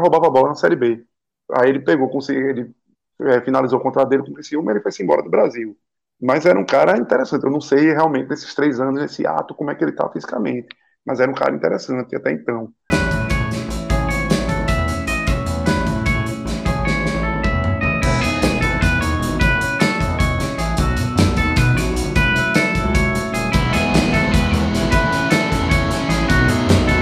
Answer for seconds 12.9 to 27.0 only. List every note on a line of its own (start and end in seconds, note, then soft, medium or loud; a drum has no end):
12.90 13.89 A2 medium
12.90 13.12 E3 medium
12.90 13.52 C#4 soft
12.90 13.31 G#4 medium
12.90 13.30 B4 medium
12.90 13.91 C#5 medium
12.90 snare medium
12.90 closed hi-hat medium
12.99 13.15 A1 medium
13.11 13.70 E3 medium
13.11 kick medium
13.11 closed hi-hat medium
13.20 13.28 A2 medium
13.30 13.91 G#4 medium
13.30 13.50 C#5 medium
13.30 kick loud
13.30 closed hi-hat medium
13.40 13.55 A2 medium
13.51 13.89 C#4 medium
13.51 snare soft
13.51 closed hi-hat soft
13.68 13.76 A1 medium
13.68 14.48 E3 medium
13.68 closed hi-hat medium
13.89 14.10 A1 medium
13.89 15.27 A2 medium
13.89 14.10 C#4 medium
13.89 14.09 G#4 medium
13.89 14.69 G#4 medium
13.89 14.28 C#5 medium
13.89 kick loud
13.89 closed hi-hat medium
14.08 14.31 G#1 medium
14.08 14.87 C#4 medium
14.08 14.48 C#5 medium
14.08 closed hi-hat medium
14.28 15.28 C#5 medium
14.28 snare loud
14.28 closed hi-hat medium
14.37 14.53 A1 medium
14.48 15.07 E3 medium
14.48 14.68 A4 medium
14.48 kick medium
14.48 closed hi-hat medium
14.57 14.65 G#1 medium
14.68 15.28 G#4 medium
14.68 15.07 E5 medium
14.68 kick loud
14.68 closed hi-hat medium
14.77 14.92 E2 medium
14.87 15.27 C#4 medium
14.87 closed hi-hat medium
15.07 15.15 A1 medium
15.07 15.88 E3 medium
15.07 15.27 D#5 medium
15.07 closed hi-hat medium
15.27 15.35 A1 medium
15.27 16.63 A2 medium
15.27 15.47 C#4 medium
15.27 16.07 G#4 medium
15.27 15.67 C#5 medium
15.27 15.67 E5 medium
15.27 kick medium
15.27 closed hi-hat medium
15.46 15.69 E2 medium
15.46 16.26 C#4 medium
15.46 closed hi-hat medium
15.66 16.06 B4 medium
15.66 16.63 C#5 medium
15.66 snare loud
15.66 closed hi-hat medium
15.77 15.92 A1 loud
15.86 16.44 E3 medium
15.86 kick medium
15.86 closed hi-hat medium
15.96 16.03 A2 medium
16.06 16.67 G#4 medium
16.06 16.26 C#5 medium
16.06 kick loud
16.06 closed hi-hat medium
16.15 16.30 A2 medium
16.26 16.63 C#4 medium
16.26 closed hi-hat medium
16.45 16.53 A1 medium
16.45 17.25 E3 medium
16.45 snare soft
16.45 closed hi-hat medium
16.65 16.86 A1 medium
16.65 18.01 A2 medium
16.65 16.85 C#4 medium
16.65 16.85 G#4 medium
16.65 17.45 G#4 medium
16.65 17.06 C#5 medium
16.65 kick medium
16.65 closed hi-hat medium
16.85 17.07 G#1 medium
16.85 17.64 C#4 soft
16.85 17.24 C#5 medium
16.85 snare soft
17.06 18.02 C#5 medium
17.06 snare soft
17.14 17.29 A1 medium
17.23 17.81 E3 medium
17.23 17.43 A4 medium
17.33 17.41 G#1 medium
17.43 18.02 G#4 medium
17.43 17.81 E5 medium
17.43 kick loud
17.43 mid tom medium
17.52 17.68 E2 medium
17.64 18.01 C#4 medium
17.64 mid tom medium
17.81 17.90 F#1 medium
17.81 18.00 E3 medium
17.81 18.02 D#5 medium
17.81 floor tom medium
18.02 18.22 E1 medium
18.02 19.39 E2 medium
18.02 18.21 E4 medium
18.02 18.41 G#4 medium
18.02 kick loud
18.02 crash loud
18.21 18.29 E2 medium
18.21 19.01 D#4 medium
18.21 18.60 G#4 medium
18.21 closed hi-hat medium
18.41 18.49 B1 medium
18.41 19.38 G#4 medium
18.41 snare loud
18.41 closed hi-hat medium
18.50 18.64 E1 medium
18.61 18.77 G#1 loud
18.61 19.98 E3 medium
18.61 18.81 A4 medium
18.61 19.39 B4 medium
18.61 kick medium
18.61 closed hi-hat medium
18.81 18.97 E2 loud
18.81 19.00 B4 medium
18.81 kick loud
18.81 snare soft
18.81 closed hi-hat loud
18.99 19.15 D#2 loud
18.99 19.39 D#4 medium
18.99 19.39 C#5 medium
18.99 closed hi-hat medium
19.19 19.27 E1 medium
19.19 19.41 B2 medium
19.19 closed hi-hat medium
19.29 19.37 G#1 medium
19.39 19.47 A1 loud
19.39 20.75 A2 medium
19.39 19.79 B4 medium
19.39 19.79 C#5 medium
19.39 kick loud
19.39 closed hi-hat medium
19.48 19.64 F#1 medium
19.59 20.38 C#4 medium
19.59 closed hi-hat medium
19.80 20.18 A4 medium
19.80 20.00 C#5 medium
19.80 snare loud
19.80 closed hi-hat medium
19.99 20.57 E3 medium
19.99 20.76 D#5 medium
19.99 kick medium
19.99 closed hi-hat medium
20.08 20.31 E2 medium
20.19 20.58 C#5 medium
20.19 kick loud
20.19 closed hi-hat medium
20.38 20.46 F#1 loud
20.38 20.76 C#4 medium
20.38 snare soft
20.38 closed hi-hat medium
20.58 20.73 A1 medium
20.58 20.76 E3 medium
20.58 20.78 G#4 medium
20.58 closed hi-hat medium
20.77 20.99 B1 loud
20.77 21.96 B2 medium
20.77 20.98 F#4 loud
20.77 21.19 A4 medium
20.77 kick loud
20.77 closed hi-hat medium
20.97 21.05 B2 medium
20.97 21.77 F#4 medium
20.97 closed hi-hat medium
21.16 21.24 F#2 medium
21.16 snare loud
21.16 closed hi-hat medium
21.20 21.38 A4 medium
21.26 21.38 B1 medium
21.36 21.52 D#2 loud
21.36 22.14 D#4 medium
21.36 21.57 A4 medium
21.36 22.14 B4 medium
21.36 kick medium
21.36 closed hi-hat medium
21.56 21.72 B2 loud
21.56 21.77 B4 medium
21.56 kick loud
21.56 snare soft
21.56 closed hi-hat loud
21.74 21.90 A1 loud
21.74 22.15 C#5 medium
21.74 closed hi-hat medium
21.78 22.15 F#4 medium
21.78 snare soft
21.93 22.02 B1 medium
21.93 closed hi-hat medium
21.97 22.17 B2 medium
22.03 22.12 G1 medium
22.16 22.23 F#1 loud
22.16 23.51 F#2 medium
22.16 22.57 E4 medium
22.16 22.55 B4 loud
22.16 kick loud
22.16 closed hi-hat medium
22.23 22.39 E1 medium
22.36 23.15 A3 medium
22.36 closed hi-hat medium
22.54 23.52 E4 medium
22.54 22.94 A4 medium
22.54 snare loud
22.54 closed hi-hat medium
22.75 23.52 F#3 medium
22.75 23.53 A4 medium
22.75 kick medium
22.75 closed hi-hat medium
22.83 23.07 C#2 medium
22.95 23.33 C#5 medium
22.95 kick loud
22.95 closed hi-hat loud
23.12 23.21 E1 medium
23.12 23.55 A3 medium
23.12 closed hi-hat medium
23.33 23.48 D#1 medium
23.33 23.52 C#3 medium
23.33 23.51 G#4 medium
23.33 closed hi-hat medium
23.52 23.74 E1 loud
23.52 24.91 E2 medium
23.52 23.91 E3 medium
23.52 23.75 G#3 medium
23.52 23.74 B3 medium
23.52 23.91 D#4 medium
23.52 23.73 E4 medium
23.52 23.72 E4 medium
23.52 kick loud
23.52 closed hi-hat medium
23.72 23.80 E2 medium
23.72 23.83 A3 medium
23.72 23.94 B3 medium
23.72 23.95 E4 medium
23.72 24.13 G#4 medium
23.72 snare soft
23.72 closed hi-hat medium
23.76 23.92 G#3 medium
23.83 24.52 B3 soft
23.91 24.00 B1 loud
23.91 24.14 E3 medium
23.91 24.14 G#3 medium
23.91 24.13 B3 medium
23.91 24.02 C#4 medium
23.91 24.11 E4 medium
23.91 snare loud
23.91 closed hi-hat medium
24.02 24.16 E1 medium
24.12 24.29 G#1 loud
24.12 25.47 E3 medium
24.12 24.32 E3 medium
24.12 24.33 G#3 medium
24.12 24.35 B3 medium
24.12 24.35 E4 medium
24.12 24.90 G#4 medium
24.12 24.32 A4 medium
24.12 kick medium
24.12 snare soft
24.12 closed hi-hat medium
24.32 24.48 E2 loud
24.32 24.70 E3 medium
24.32 24.55 G#3 medium
24.32 24.51 B4 medium
24.32 kick loud
24.32 closed hi-hat loud
24.36 24.53 B3 medium
24.36 24.52 E4 medium
24.51 24.67 D#2 loud
24.51 24.90 B3 medium
24.51 24.72 B3 medium
24.51 24.73 E4 medium
24.51 24.91 C#5 medium
24.51 closed hi-hat medium
24.56 24.71 G#3 medium
24.71 24.80 E1 medium
24.71 24.92 B2 medium
24.71 24.90 E3 medium
24.71 24.91 G#3 loud
24.71 24.92 B3 medium
24.71 24.92 E4 loud
24.71 closed hi-hat medium
24.76 snare soft
24.80 24.89 G#1 medium
24.90 25.00 A1 loud
24.90 25.31 A2 medium
24.90 26.28 A2 medium
24.90 25.28 E3 medium
24.90 25.13 A3 loud
24.90 25.10 C#4 medium
24.90 25.30 E4 medium
24.90 25.09 E4 loud
24.90 25.30 B4 medium
24.90 kick loud
24.90 closed hi-hat loud
25.00 25.16 F#1 medium
25.10 25.30 A3 medium
25.10 25.29 C#4 medium
25.10 25.30 C#4 medium
25.10 25.30 E4 medium
25.10 closed hi-hat medium
25.29 25.52 E3 medium
25.29 25.53 A3 medium
25.29 25.39 C#4 medium
25.29 25.51 C#4 medium
25.29 25.50 E4 medium
25.29 25.69 A4 medium
25.29 snare loud
25.29 closed hi-hat loud
25.39 26.27 E4 medium
25.49 26.07 E3 medium
25.49 25.70 C#4 medium
25.49 25.71 E4 medium
25.49 26.30 A4 medium
25.49 kick medium
25.49 closed hi-hat medium
25.53 25.92 A2 medium
25.53 25.67 E3 medium
25.53 25.69 A3 medium
25.53 snare soft
25.60 25.83 E2 medium
25.68 26.08 E3 medium
25.68 25.91 A3 medium
25.68 25.89 C#4 medium
25.68 25.87 E4 medium
25.68 26.10 C#5 medium
25.68 kick loud
25.68 closed hi-hat loud
25.88 25.97 F#1 medium
25.88 26.09 A3 medium
25.88 26.27 C#4 medium
25.88 26.09 C#4 medium
25.88 26.10 E4 medium
25.88 snare soft
25.88 closed hi-hat medium
26.08 26.24 A1 medium
26.08 26.28 A2 medium
26.08 26.26 E3 medium
26.08 26.28 E3 medium
26.08 26.30 A3 medium
26.08 26.29 C#4 loud
26.08 26.29 E4 loud
26.08 26.28 G#4 medium
26.08 snare soft
26.08 closed hi-hat medium
26.27 26.49 B1 medium
26.27 27.02 B2 medium
26.27 26.65 B2 medium
26.27 26.51 F#3 medium
26.27 26.66 D#4 medium
26.27 26.49 F#4 medium
26.27 kick loud
26.27 closed hi-hat medium
26.31 26.49 A3 loud
26.31 26.47 D#4 medium
26.47 26.56 B2 medium
26.47 27.02 A3 medium
26.47 26.69 A3 medium
26.47 26.69 D#4 medium
26.47 26.89 G#4 medium
26.47 closed hi-hat medium
26.51 26.67 F#3 medium
26.66 26.75 F#2 loud
26.66 26.90 B2 medium
26.66 26.90 F#3 medium
26.66 26.88 A3 medium
26.66 27.02 D#4 medium
26.66 26.86 D#4 medium
26.66 snare loud
26.66 closed hi-hat medium
26.77 26.90 B1 medium
26.87 27.02 D#2 loud
26.87 27.02 F#3 medium
26.87 27.02 A3 medium
26.87 27.02 D#4 loud
26.87 27.02 A4 medium
26.87 27.02 B4 medium
26.87 kick medium
26.87 closed hi-hat medium
26.91 27.02 B2 medium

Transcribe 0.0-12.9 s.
roubava bola na Série B. Aí ele pegou, conseguiu, ele é, finalizou o contrato dele com o Criciúma, ele foi embora do Brasil. Mas era um cara interessante. Eu não sei realmente nesses três anos, nesse ato, como é que ele está fisicamente. Mas era um cara interessante até então.